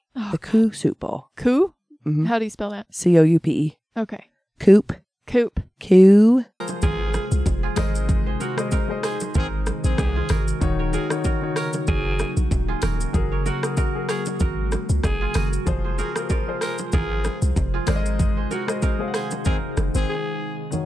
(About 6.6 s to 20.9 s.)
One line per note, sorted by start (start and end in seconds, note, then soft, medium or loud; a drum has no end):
6.60 10.58 C3 medium
6.60 7.75 F3 medium
6.60 7.80 F3 medium
6.60 10.58 G#3 medium
6.60 6.83 F4 medium
6.60 7.75 F4 medium
6.60 7.79 F4 medium
6.60 7.63 G#4 medium
6.60 7.77 G#4 medium
6.60 10.58 G#4 medium
6.60 6.82 A#4 medium
6.60 7.70 C5 medium
6.60 7.78 C5 loud
6.68 low bongo medium
6.68 shaker medium
6.82 7.18 G#1 loud
6.82 7.64 F4 medium
6.82 7.29 G#4 loud
6.82 7.77 A#4 medium
6.82 kick loud
6.82 high bongo medium
6.82 low conga medium
6.82 shaker medium
7.14 cross-stick medium
7.14 low bongo medium
7.14 shaker medium
7.31 7.42 C2 medium
7.31 shaker medium
7.46 7.69 F1 loud
7.46 kick medium
7.46 high bongo medium
7.46 shaker medium
7.63 8.47 F4 medium
7.63 8.27 G#4 medium
7.76 8.36 G#1 loud
7.76 10.59 D#3 medium
7.76 8.40 G#3 loud
7.76 13.10 D#4 medium
7.76 8.73 D#4 medium
7.76 8.40 G#4 medium
7.76 8.40 A#4 medium
7.76 8.41 C5 medium
7.76 8.41 D#5 loud
7.76 cross-stick loud
7.76 open hi-hat medium
7.76 low conga medium
7.76 shaker medium
7.95 shaker medium
8.09 kick loud
8.09 low conga medium
8.09 shaker medium
8.26 9.04 G#4 soft
8.26 9.03 C5 medium
8.40 8.56 F#4 medium
8.40 9.88 F#4 medium
8.40 8.72 A#4 medium
8.40 low bongo medium
8.40 shaker medium
8.57 8.81 G#3 medium
8.57 8.82 G#4 medium
8.57 8.82 C5 medium
8.57 8.83 D#5 medium
8.57 cross-stick loud
8.57 shaker medium
8.71 9.36 D#4 medium
8.71 9.35 A#4 medium
8.71 kick medium
8.71 high bongo medium
8.71 shaker medium
8.88 9.88 G#3 medium
8.88 9.88 G#4 medium
8.88 9.89 C5 medium
8.88 9.89 D#5 medium
9.03 9.19 G#4 medium
9.03 10.15 G#4 medium
9.03 10.22 C5 medium
9.03 cross-stick loud
9.03 open hi-hat medium
9.03 shaker medium
9.20 low bongo medium
9.20 shaker medium
9.34 9.71 G#1 medium
9.34 9.46 D#3 loud
9.34 9.46 C4 loud
9.34 10.98 D#4 medium
9.34 9.46 G#4 loud
9.34 10.30 A#4 medium
9.34 kick loud
9.34 high bongo medium
9.34 low conga medium
9.34 shaker medium
9.66 cross-stick medium
9.66 low bongo medium
9.66 shaker medium
9.84 9.94 A#1 medium
9.84 10.23 D#3 loud
9.84 10.23 C4 loud
9.84 10.23 G#4 loud
9.84 shaker medium
9.98 10.21 C2 loud
9.98 10.45 G#4 medium
9.98 kick medium
9.98 cross-stick loud
9.98 high bongo medium
9.98 shaker medium
10.16 10.37 F4 medium
10.16 11.52 G#4 medium
10.29 10.53 G#1 loud
10.29 10.94 F#4 medium
10.29 10.80 A#4 medium
10.29 cross-stick loud
10.29 open hi-hat medium
10.29 low conga medium
10.29 shaker medium
10.48 shaker medium
10.60 10.97 D#1 loud
10.60 15.63 C#3 medium
10.60 10.99 D#3 medium
10.60 15.63 F#3 medium
10.60 15.63 A#3 medium
10.60 10.99 D#4 medium
10.60 15.63 F#4 loud
10.60 11.00 F#4 medium
10.60 11.00 C#5 loud
10.60 kick loud
10.60 low conga medium
10.60 shaker medium
10.79 10.93 A#4 medium
10.79 11.56 C#5 medium
10.93 11.25 F#4 medium
10.93 11.08 G#4 medium
10.93 11.24 A#4 medium
10.93 low bongo medium
10.93 shaker medium
11.09 11.34 D#3 medium
11.09 11.35 D#4 medium
11.09 11.35 F#4 medium
11.09 11.35 C#5 medium
11.09 cross-stick loud
11.09 shaker medium
11.24 11.88 F#4 medium
11.24 11.57 A#4 medium
11.24 kick medium
11.24 high bongo medium
11.24 shaker medium
11.41 12.41 D#3 medium
11.41 12.41 D#4 medium
11.41 12.42 F#4 medium
11.41 12.42 C#5 medium
11.56 11.71 A#4 medium
11.56 11.87 A#4 medium
11.56 12.71 C#5 medium
11.56 cross-stick loud
11.56 open hi-hat medium
11.56 shaker medium
11.73 low bongo medium
11.73 shaker medium
11.87 12.24 F#1 loud
11.87 12.75 F#4 medium
11.87 12.34 G#4 loud
11.87 12.82 A#4 medium
11.87 kick loud
11.87 high bongo medium
11.87 low conga medium
11.87 shaker medium
12.19 cross-stick medium
12.19 low bongo medium
12.19 shaker medium
12.37 12.47 A#1 medium
12.37 shaker medium
12.51 12.74 D#1 loud
12.51 kick loud
12.51 high bongo medium
12.51 shaker medium
12.68 12.89 F4 medium
12.68 14.05 G#4 medium
12.82 13.06 D#1 medium
12.82 13.46 F#4 medium
12.82 13.32 A#4 medium
12.82 cross-stick loud
12.82 open hi-hat medium
12.82 low conga medium
12.82 shaker medium
13.01 shaker medium
13.13 13.50 F#1 loud
13.13 13.52 F#3 medium
13.13 15.64 G#3 medium
13.13 13.52 F#4 medium
13.13 13.52 G#4 medium
13.13 13.53 A#4 loud
13.13 kick loud
13.13 low conga medium
13.13 shaker medium
13.32 13.45 A#4 medium
13.32 14.09 C#5 medium
13.46 13.61 F#4 medium
13.46 13.78 F#4 medium
13.46 13.77 A#4 medium
13.46 low bongo medium
13.46 shaker medium
13.62 13.87 F#3 medium
13.62 13.87 F#4 medium
13.62 13.88 G#4 medium
13.62 13.88 A#4 medium
13.62 cross-stick loud
13.62 shaker medium
13.77 14.41 F#4 medium
13.77 14.09 A#4 medium
13.77 kick loud
13.77 high bongo medium
13.77 shaker medium
13.93 14.93 F#3 medium
13.93 14.94 F#4 medium
13.93 14.94 G#4 medium
13.93 14.95 A#4 medium
14.09 14.24 G#4 medium
14.09 14.40 A#4 medium
14.09 15.24 C#5 medium
14.09 cross-stick loud
14.09 open hi-hat medium
14.09 shaker medium
14.26 low bongo medium
14.26 shaker medium
14.40 14.76 G#1 loud
14.40 15.28 F#4 medium
14.40 15.35 A#4 medium
14.40 kick loud
14.40 high bongo medium
14.40 low conga medium
14.40 shaker medium
14.72 cross-stick medium
14.72 low bongo medium
14.72 shaker medium
14.89 15.00 C#2 loud
14.89 shaker medium
15.04 15.27 F#1 loud
15.04 15.50 G#4 medium
15.04 kick medium
15.04 cross-stick loud
15.04 high bongo medium
15.04 shaker medium
15.21 15.42 F4 medium
15.21 15.85 G#4 medium
15.34 15.58 F#1 medium
15.34 15.99 F#4 medium
15.34 15.98 A#4 medium
15.34 cross-stick loud
15.34 open hi-hat medium
15.34 low conga medium
15.34 shaker medium
15.53 shaker medium
15.66 16.02 F1 loud
15.66 20.68 C3 medium
15.66 16.04 F3 medium
15.66 17.86 F3 medium
15.66 20.68 G#3 medium
15.66 16.05 F4 medium
15.66 17.86 F4 medium
15.66 17.86 G#4 loud
15.66 16.05 G#4 medium
15.66 16.05 C5 loud
15.66 kick loud
15.66 low conga medium
15.66 shaker medium
15.84 16.62 G#4 medium
15.84 16.61 C5 medium
15.98 16.37 F#4 medium
15.98 16.14 G#4 medium
15.98 16.30 A#4 medium
15.98 low bongo medium
15.98 shaker medium
16.15 16.39 F3 medium
16.15 16.40 F4 medium
16.15 16.40 G#4 medium
16.15 16.41 A#4 medium
16.15 cross-stick loud
16.15 shaker medium
16.29 16.94 F4 medium
16.29 16.93 A#4 medium
16.29 kick loud
16.29 high bongo medium
16.29 shaker medium
16.46 17.46 F3 medium
16.46 17.46 F4 medium
16.46 17.47 G#4 medium
16.46 17.47 C5 medium
16.61 17.73 G#4 medium
16.61 16.77 A#4 medium
16.61 17.80 C5 medium
16.61 cross-stick medium
16.61 open hi-hat medium
16.61 shaker medium
16.78 low bongo medium
16.78 shaker medium
16.92 17.29 G#1 loud
16.92 17.74 F4 medium
16.92 17.40 G#4 loud
16.92 17.88 A#4 medium
16.92 kick loud
16.92 high bongo medium
16.92 low conga medium
16.92 shaker medium
17.24 cross-stick medium
17.24 low bongo medium
17.24 shaker medium
17.42 17.52 C2 medium
17.42 shaker medium
17.56 17.79 F1 loud
17.56 kick medium
17.56 high bongo medium
17.56 shaker medium
17.74 18.58 F4 medium
17.74 18.37 G#4 medium
17.87 18.47 G#1 loud
17.87 20.69 D#3 medium
17.87 18.50 G#3 loud
17.87 20.69 D#4 medium
17.87 18.83 D#4 medium
17.87 18.51 G#4 medium
17.87 20.69 G#4 medium
17.87 18.51 A#4 medium
17.87 18.51 C5 medium
17.87 17.96 D5 medium
17.87 cross-stick loud
17.87 open hi-hat medium
17.87 low conga medium
17.87 shaker medium
17.96 18.55 D#5 loud
18.06 shaker medium
18.19 kick loud
18.19 low conga medium
18.19 shaker medium
18.37 19.15 G#4 medium
18.37 19.14 C5 medium
18.51 18.66 F#4 medium
18.51 19.98 F#4 medium
18.51 18.82 A#4 medium
18.51 low bongo medium
18.51 shaker medium
18.67 18.92 G#3 medium
18.67 18.92 G#4 medium
18.67 18.93 C5 medium
18.67 18.93 D#5 medium
18.67 cross-stick loud
18.67 shaker medium
18.82 19.46 D#4 medium
18.82 19.45 A#4 medium
18.82 kick medium
18.82 high bongo medium
18.82 shaker medium
18.99 19.99 G#3 medium
18.99 19.99 G#4 medium
18.99 19.99 C5 medium
18.99 19.06 F5 medium
19.08 20.03 F#5 medium
19.14 19.29 G#4 medium
19.14 20.51 G#4 medium
19.14 20.33 C5 medium
19.14 cross-stick loud
19.14 open hi-hat medium
19.14 shaker medium
19.31 low bongo medium
19.31 shaker medium
19.45 19.57 D#3 loud
19.45 19.57 C4 loud
19.45 20.85 D#4 medium
19.45 19.57 G#4 loud
19.45 20.72 A#4 medium
19.45 kick loud
19.45 low conga medium
19.45 shaker medium
19.77 19.90 F#1 loud
19.77 cross-stick medium
19.77 low bongo medium
19.77 shaker medium
19.95 20.05 G#1 medium
19.95 20.15 D#3 medium
19.95 20.15 C4 loud
19.95 20.15 G#4 loud
19.95 shaker medium
20.10 20.55 G#4 medium
20.71 20.85 D#3 medium
20.71 20.85 D#4 medium
20.71 20.85 F#4 medium
20.71 20.85 A#4 medium
20.71 20.85 C#5 medium
20.71 low conga medium
20.71 shaker medium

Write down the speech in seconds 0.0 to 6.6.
Oh, The coupe soup bowl. Coup? Mhm. How do you spell that? C O U P E. Okay. Coupe. Coop. Coup.